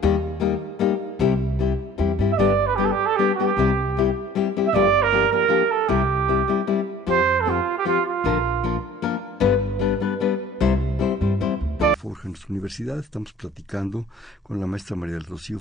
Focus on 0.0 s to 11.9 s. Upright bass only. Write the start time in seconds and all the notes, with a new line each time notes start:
0.03 D#2
1.19 C2
1.99 E2
2.18 G2
2.38 G1
3.56 C2
4.73 G1
5.89 C2
7.07 F2
8.24 A#1
9.41 G1
10.60 C2
11.21 G2
11.40 E2
11.61 D2
11.79 D2